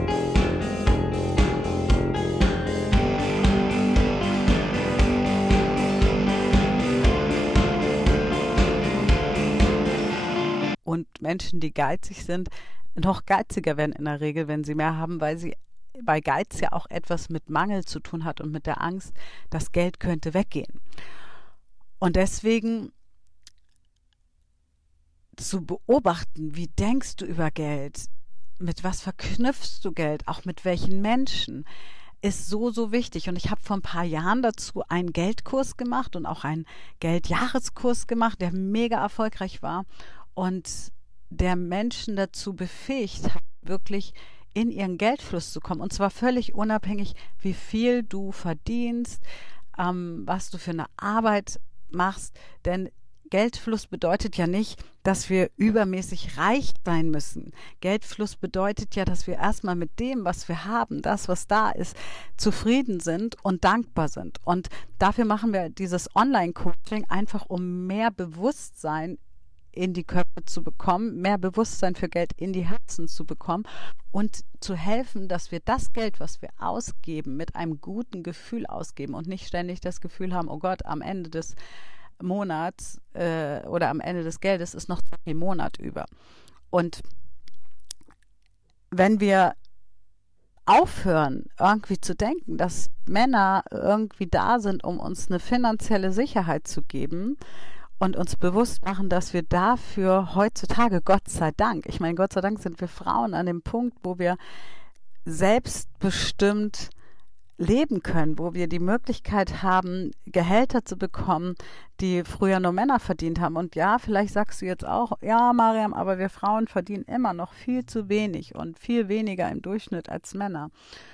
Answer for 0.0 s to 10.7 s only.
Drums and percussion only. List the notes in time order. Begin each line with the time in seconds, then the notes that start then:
0.10 open hi-hat
0.36 kick, snare, closed hi-hat
0.61 open hi-hat
0.87 kick, closed hi-hat
1.13 open hi-hat
1.38 kick, snare, closed hi-hat
1.64 open hi-hat
1.89 kick, closed hi-hat
2.16 open hi-hat
2.40 kick, snare, closed hi-hat
2.67 open hi-hat
2.93 kick, closed hi-hat
3.19 open hi-hat
3.44 kick, snare, closed hi-hat
3.71 open hi-hat
3.96 kick, closed hi-hat
4.23 open hi-hat
4.48 kick, snare, closed hi-hat
4.74 open hi-hat
4.99 kick, closed hi-hat
5.26 open hi-hat
5.51 kick, snare, closed hi-hat
5.77 open hi-hat
6.02 kick, closed hi-hat
6.29 open hi-hat
6.53 kick, snare, closed hi-hat
6.79 open hi-hat
7.04 kick, closed hi-hat
7.31 open hi-hat
7.56 kick, snare, closed hi-hat
7.82 open hi-hat
8.06 kick, closed hi-hat
8.33 open hi-hat
8.58 kick, snare, closed hi-hat
8.84 open hi-hat
9.09 kick, closed hi-hat
9.35 open hi-hat
9.60 kick, snare, closed hi-hat
9.85 open hi-hat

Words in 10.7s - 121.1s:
Und Menschen, die geizig sind, noch geiziger werden in der Regel, wenn sie mehr haben, weil sie bei Geiz ja auch etwas mit Mangel zu tun hat und mit der Angst, das Geld könnte weggehen. Und deswegen zu beobachten, wie denkst du über Geld, mit was verknüpfst du Geld, auch mit welchen Menschen, ist so, so wichtig. Und ich habe vor ein paar Jahren dazu einen Geldkurs gemacht und auch einen Geldjahreskurs gemacht, der mega erfolgreich war und der Menschen dazu befähigt hat, wirklich in ihren Geldfluss zu kommen. Und zwar völlig unabhängig, wie viel du verdienst, ähm, was du für eine Arbeit machst. Denn Geldfluss bedeutet ja nicht, dass wir übermäßig reich sein müssen. Geldfluss bedeutet ja, dass wir erstmal mit dem, was wir haben, das, was da ist, zufrieden sind und dankbar sind. Und dafür machen wir dieses Online-Coaching einfach, um mehr Bewusstsein in die Köpfe zu bekommen, mehr Bewusstsein für Geld in die Herzen zu bekommen und zu helfen, dass wir das Geld, was wir ausgeben, mit einem guten Gefühl ausgeben und nicht ständig das Gefühl haben, oh Gott, am Ende des Monats äh, oder am Ende des Geldes ist noch ein Monat über. Und wenn wir aufhören, irgendwie zu denken, dass Männer irgendwie da sind, um uns eine finanzielle Sicherheit zu geben und uns bewusst machen, dass wir dafür heutzutage, Gott sei Dank, ich meine, Gott sei Dank sind wir Frauen an dem Punkt, wo wir selbstbestimmt leben können, wo wir die Möglichkeit haben, Gehälter zu bekommen, die früher nur Männer verdient haben. Und ja, vielleicht sagst du jetzt auch, ja, Mariam, aber wir Frauen verdienen immer noch viel zu wenig und viel weniger im Durchschnitt als Männer.